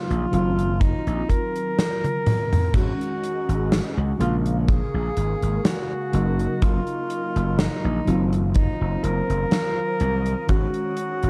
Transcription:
Already playing: C#3 F#3 A#3 D#4 F4
0.10 A#1, closed hi-hat
0.31 F#1 D#3 F#3 C4 F4, closed hi-hat
0.59 closed hi-hat
0.81 D#4, kick, closed hi-hat
1.07 A#1, closed hi-hat
1.29 A#4, kick, closed hi-hat
1.56 closed hi-hat
1.79 snare, closed hi-hat
2.04 closed hi-hat, high tom
2.26 closed hi-hat, mid tom
2.53 closed hi-hat, mid tom
2.73 G#1 D#3 G#3 C#4 F#4 G#4 D#5 F#5 C#6, kick, closed hi-hat, crash
3.01 closed hi-hat
3.24 closed hi-hat
3.49 G#1, closed hi-hat
3.72 snare, closed hi-hat
3.97 C#2
4.18 A#1 C#3 G#3 A#3 F4 A#4 F5 G#5, closed hi-hat
4.46 closed hi-hat
4.68 G#4, kick, closed hi-hat
4.94 A#1
5.17 G#1, closed hi-hat
5.42 G#1, closed hi-hat
5.65 F#4, snare, closed hi-hat
6.12 F#1 C#3 F#3 A#3 D#4 A#4 D#5, closed hi-hat
6.39 closed hi-hat
6.62 F#1 F4, kick, closed hi-hat
6.87 closed hi-hat
7.10 closed hi-hat
7.36 F#1, closed hi-hat
7.59 D#4, snare, closed hi-hat
7.84 A#1
8.05 F#1 D#3 F#3 C4 F4 C5 F5 D#6, closed hi-hat
8.33 closed hi-hat
8.54 D#4, kick, closed hi-hat
8.81 F#1
9.04 F#1 A#4, closed hi-hat
9.29 F#1, closed hi-hat
9.51 snare, closed hi-hat
10.00 C2, closed hi-hat
10.26 closed hi-hat
10.47 G#1 D#3 G#3 C#4 F#4 C#5 G#5, kick, closed hi-hat
10.74 closed hi-hat
10.97 closed hi-hat
11.23 G#1, closed hi-hat

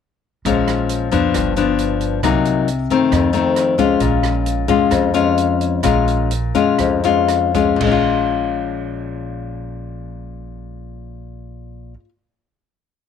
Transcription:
0.45 A#1 A#2 F3 G#3 C#4, kick, closed hi-hat
0.68 cross-stick, closed hi-hat
0.89 closed hi-hat
1.11 F2 F3 B3 D4, kick, closed hi-hat
1.34 G1 G2, kick, cross-stick, closed hi-hat
1.56 F3 B3 D4, closed hi-hat
1.78 closed hi-hat
2.01 closed hi-hat
2.23 C2 C3 F#3 A#3 D#4, kick, cross-stick, closed hi-hat
2.45 closed hi-hat
2.68 closed hi-hat
2.90 F#2 D#3 A3 C4, closed hi-hat
3.12 F2, kick, cross-stick, closed hi-hat
3.33 D#3 A3 C4, closed hi-hat
3.56 cross-stick, closed hi-hat
3.78 G#3 C#4 F4, kick, closed hi-hat
4.00 A#1 A#2, kick, closed hi-hat
4.23 cross-stick, closed hi-hat
4.46 closed hi-hat
4.68 F2 G#3 C#4 F4, kick, closed hi-hat
4.91 F2, kick, cross-stick, closed hi-hat
5.14 G#3 C#4 F4, closed hi-hat
5.38 closed hi-hat
5.61 closed hi-hat
5.83 A#1 A#2 G#3 C#4 F4, kick, cross-stick, closed hi-hat
6.08 closed hi-hat
6.31 closed hi-hat
6.55 F2 G#3 C#4 F4, closed hi-hat
6.78 F2, kick, cross-stick, closed hi-hat
7.03 G#3 C#4 F4, closed hi-hat
7.28 cross-stick, closed hi-hat
7.54 G#3 C#4 F4, kick, closed hi-hat
7.76 A#2
7.80 A#1 G#3, kick, crash
7.87 C#4
7.91 F4

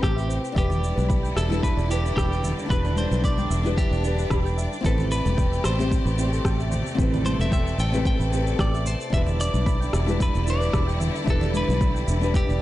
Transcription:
Already playing: C3 A3 C4 E4 G4 B4
0.02 A1 G4 G5, kick, cross-stick, cabasa
0.16 E5, cabasa
0.28 C5, cabasa
0.45 cabasa
0.52 D3 D4 E4 E5
0.56 E1 G3 G4 B4 D5, kick, cabasa
0.69 D5, low conga, cabasa
0.84 cabasa
0.96 B1 B4, high conga, cabasa
1.09 B5, kick, cabasa
1.23 G5, cabasa
1.36 E1 A4 E5, cross-stick, cabasa
1.49 D4 E4 G4 B4, high conga, cabasa
1.63 B4 E5, kick, cabasa
1.77 E1 D5, cabasa
1.86 D4 E4
1.90 G4 B4, cabasa
2.04 B4, cabasa
2.16 E1 G4 B5, kick, cross-stick, cabasa
2.31 G5, cabasa
2.43 E5, low conga, cabasa
2.59 cabasa
2.66 D4 E4
2.70 E1 G4 B4 E5, kick, cabasa
2.85 D5, low conga, cabasa
2.96 C5, high conga, cabasa
3.11 B1 B4, high conga, cabasa
3.24 D5 B5, kick, cabasa
3.38 G5, high conga, cabasa
3.50 E1 E5, cabasa
3.63 D4 E4 G4 B4, high conga, cabasa
3.77 G4 E5, kick, cabasa
3.91 E1 D5, cabasa
4.00 D4 E4
4.04 G4 B4, cabasa
4.19 B4, cabasa
4.30 E1 B5, kick, cross-stick, cabasa
4.45 G5, cabasa
4.58 E5, cabasa
4.73 cabasa
4.81 A1 C4 E4 C5, kick
4.85 C3 A3 G4 A4 B4, cabasa
4.98 B4, low conga, cabasa
5.11 B4, cabasa
5.25 E1 A4, high conga, cabasa
5.37 G5, kick, cabasa
5.52 E5, cabasa
5.64 A1 C5, cross-stick, cabasa
5.78 C4 E4 G4 C5, high conga, cabasa
5.90 C5, kick, cabasa
6.05 A1 B4, cabasa
6.15 C4 E4, cabasa
6.20 G4 C5
6.32 A4, cabasa
6.45 A1 G5, kick, cross-stick, cabasa
6.59 E5, cabasa
6.71 C5, low conga, cabasa
6.87 cabasa
6.95 A1 C4 E4 C5, kick
6.99 G4 A4 B4, cabasa
7.12 B4, low conga, cabasa
7.25 C5, high conga, cabasa
7.39 E1 A4 E5, high conga, cabasa
7.51 E5 G5, kick, cabasa
7.66 E5, cabasa
7.78 A1 C5 G5, cabasa
7.92 C4 E4 G4 B4, high conga, cabasa
8.05 C5 G5, kick, cabasa
8.19 A1 B4, cabasa
8.30 C4 E4, cabasa
8.34 G4 B4
8.47 A4, cabasa
8.59 A1 D5 G5, kick, cross-stick, cabasa
8.74 E5, cabasa
8.85 C5, cabasa
9.01 cabasa
9.10 E1 D3 G3 D4 E4 E5, kick, cabasa
9.15 G4 B4
9.26 D5, low conga, cabasa
9.40 D5, cabasa
9.54 B1 B4, high conga, cabasa
9.66 B5, kick, cabasa
9.81 G5, cabasa
9.93 E1 E5, cross-stick, cabasa
10.06 D4 E4 G4 B4, high conga, cabasa
10.20 B4 E5, kick, cabasa
10.34 E1 D5, cabasa
10.44 D4 E4, cabasa
10.49 G4 B4 D5
10.60 B4, cabasa
10.72 E1 B5, kick, cross-stick, cabasa
10.87 G5, cabasa
11.00 E5, low conga, cabasa
11.15 cabasa
11.24 E1 D4 E4 E5, kick, cabasa
11.29 G4 A4 B4
11.41 D5, low conga, cabasa
11.54 B4, high conga, cabasa
11.67 B1 B4, high conga, cabasa
11.80 B5, kick, cabasa
11.94 G5, cabasa
12.07 E1 E5, cabasa
12.20 D4 E4 G4 B4, high conga, cabasa
12.34 G4 E5, kick, cabasa
12.48 E1 D5, cabasa

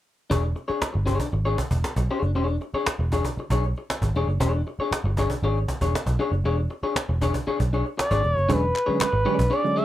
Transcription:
0.30 E1 D4 G#4 C#5, cajon bass
0.43 muted clean electric guitar stroke, cajon slap
0.56 muted clean electric guitar stroke, cajon slap
0.68 D4 G#4 C#5, muted picked electric bass stroke, cajon slap
0.82 muted picked electric bass stroke, cajon slap
0.93 G1, muted clean electric guitar stroke
1.06 D4 G#4 C#5, cajon bass
1.20 muted clean electric guitar stroke, cajon bass
1.32 G#1, muted clean electric guitar stroke, cajon slap
1.45 D4 G#4 C#5, cajon slap
1.58 muted clean electric guitar stroke, cajon bass, cajon slap
1.71 E1, muted clean electric guitar stroke, cajon bass
1.84 muted picked electric bass stroke, cajon slap
1.96 B1, muted clean electric guitar stroke, cajon bass, cajon slap
2.09 D4 G#4 C#5, cajon slap
2.22 F#1, muted clean electric guitar stroke, cajon slap
2.35 E1 D4 G#4 C#5, cajon slap
2.48 muted clean electric guitar stroke, cajon slap
2.60 muted clean electric guitar stroke, cajon slap
2.74 D4 G#4 C#5, muted picked electric bass stroke, cajon slap
2.86 muted picked electric bass stroke, cajon slap
2.99 E1, muted clean electric guitar stroke
3.12 D4 G#4 C#5, cajon bass
3.25 muted clean electric guitar stroke, cajon bass
3.37 muted picked electric bass stroke, muted clean electric guitar stroke, cajon slap
3.50 B1 D4 G#4 C#5, cajon bass, cajon slap
3.63 muted clean electric guitar stroke, cajon slap
3.76 muted clean electric guitar stroke, cajon slap
3.90 cajon slap
4.02 G#1, muted clean electric guitar stroke, cajon bass, cajon slap
4.14 E1 D4 G#4 C#5, cajon slap
4.27 F#1, muted clean electric guitar stroke, cajon slap
4.40 E1 D4 G#4 C#5, cajon bass
4.53 muted clean electric guitar stroke, cajon slap
4.67 muted clean electric guitar stroke, cajon slap
4.79 D4 G#4 C#5, muted picked electric bass stroke, cajon slap
4.91 muted picked electric bass stroke, cajon slap
5.04 G1, muted clean electric guitar stroke
5.17 D4 G#4 C#5, cajon bass
5.30 muted clean electric guitar stroke, cajon bass
5.43 G#1 D4 G#4 C#5, cajon slap
5.57 cajon slap
5.68 muted clean electric guitar stroke, cajon bass, cajon slap
5.81 E1 D4 G#4 C#5, cajon bass
5.94 muted picked electric bass stroke, cajon slap
6.06 B1, muted clean electric guitar stroke, cajon bass, cajon slap
6.19 D4 G#4 C#5, cajon slap
6.31 F#1, muted clean electric guitar stroke, cajon slap
6.44 E1 D4 G#4 C#5, cajon slap
6.57 muted clean electric guitar stroke, cajon slap
6.69 muted clean electric guitar stroke, cajon slap
6.82 D4 G#4 C#5, muted picked electric bass stroke, cajon slap
6.96 muted picked electric bass stroke, cajon slap
7.09 E1, muted clean electric guitar stroke, cajon slap
7.21 D4 G#4 C#5, cajon bass
7.34 muted clean electric guitar stroke, cajon bass
7.47 D4 G#4 C#5, muted picked electric bass stroke
7.59 B1, muted clean electric guitar stroke, cajon bass, cajon slap
7.73 D4 G#4 C#5, cajon slap
7.85 muted clean electric guitar stroke, cajon slap
7.97 D5, muted clean electric guitar stroke, cajon slap
8.11 G#1 D4 G#4 C#5, cajon bass, cajon slap
8.23 E1, muted clean electric guitar stroke, cajon slap
8.35 F#1 C#5, muted clean electric guitar stroke, cajon slap
8.49 E1 D3 F#3 G#3 C#4 D4 G#4 B4 C#5, cajon bass
8.62 muted clean electric guitar stroke
8.75 muted clean electric guitar stroke, cajon slap, clap
8.86 D3 F#3 G#3 C#4 D4 G#4 C#5, muted picked electric bass stroke
9.00 G#3 C#4 B4, muted clean electric guitar stroke, muted picked electric bass stroke, cajon slap, clap
9.13 G#1, muted clean electric guitar stroke, cajon slap
9.25 D3 F#3 G#3 C#4 D4 G#4 D5, cajon slap
9.38 B1, muted clean electric guitar stroke, cajon bass
9.50 D4 G#4 C#5 D5
9.63 D3 F#3 G#3 C#4, muted clean electric guitar stroke, cajon slap
9.76 G#3 C#4 D4 G#4 C#5 E5, cajon slap

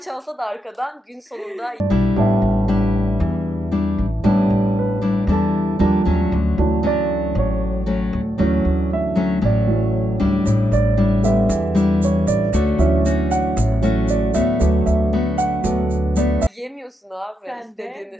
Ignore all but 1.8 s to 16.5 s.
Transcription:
Already playing: E3 A3 D4 C5 D5
1.90 B1 G3 D4 E4
2.16 A1 A2 G3 B3 D4 E5
2.42 A1
2.68 G3 D4 E4
3.20 E2 E3
3.71 G3 D4 E4
3.98 A1
4.24 A1 A2 G3 B3 D4 E4
4.50 A1
4.79 B4
5.02 G3 D4 E4
5.27 E2 E3 G3 D4 E4
5.32 A4
5.79 D#2 F3 G3 A#3 D4
6.05 D#2 F#3 A3 C#4
6.31 D2 D3
6.57 D2 E3 F#3 D4
6.83 F#3 A3 C#4 D5
7.35 A1 A2 C#5
7.86 F#3 A3 C#4
8.13 D2
8.38 D2 D3 E3 F#3 A3 C#4
8.65 D2
8.93 E5
9.16 F#3 A3 C#4
9.41 A1 A2 F#3 A3 C#4 D5
9.67 E3 F#3 C#4
10.20 D2 G3 D4 E4
10.46 A1 A2, shaker
10.72 A1 D5, shaker
10.97 G3 D4 E4
11.23 D3 G3 B3 E5, shaker
11.49 E2 E3, shaker
11.75 G3 D4 E4, shaker
12.02 C#5, shaker
12.27 A1 D5, shaker
12.53 D2 D3 A3 C#4 F#4, shaker
12.78 D2 E3 F#3 C#4 E5, shaker
13.05 A3 C#4 F#4, shaker
13.31 F#5, shaker
13.57 A1 A2, shaker
13.82 E3 F#3 A3 C#4 F#4, shaker
14.08 D5, shaker
14.34 D2 A3 B3 F#4 E5, shaker
14.60 D2 D3 F#3 A3 B3, shaker
14.86 D2 E5, shaker
15.13 A3 B3 F#4
15.38 F#5, shaker
15.63 D2 D3 F#3 A3 B3, shaker
15.90 shaker
16.16 A3 B3 F#4 D5, shaker
16.42 D2 E5, shaker

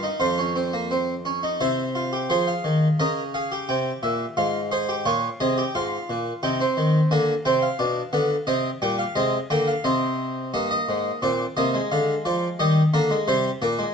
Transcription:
Already playing: A#4
0.03 D#4
0.20 F2 F4 C5
0.38 C#4
0.56 C4
0.73 A#3
0.91 C4
1.25 C#4
1.43 D#4
1.61 C3 E4 C5
1.95 F4
2.13 G4
2.30 F3 G#4 C5
2.47 F5
2.64 D#3
3.00 C#3 A#4 D#5
3.34 G#4 F5
3.52 G4
3.69 C3 G5
4.03 A#2 E5
4.37 G#2 F4 F5
4.72 G#4 C5
4.89 G4
5.05 A#2 F4 C#5
5.40 C3 G#4 D#5
5.58 G4
5.75 G#2 F4 F5
6.10 A#2
6.43 C3 D#4 G5
6.60 C4
6.77 D#3
7.11 D3 A#3 G#5
7.45 C3 C4 G5
7.62 F5
7.79 B2 D4
8.13 D3 B3
8.47 C3 C4 D#5
8.82 A#2 G3 G5
8.99 F5
9.15 C3 G#3 D#5
9.50 D3 A#3 G5
9.68 F5
9.84 C3 C4 D#5
10.54 G2 A#3 D#5
10.71 D#5
10.89 G#2
11.22 A#2 C4 D5
11.57 C3 A#3 D#5
11.74 G#3
11.92 D3 F5
12.25 F3 D5
12.59 D#3 G3 D#5
12.94 D3 A#3 A#4
13.11 G#3
13.28 C3 G3 C5
13.62 A#2 A#3 D5
13.79 G#3

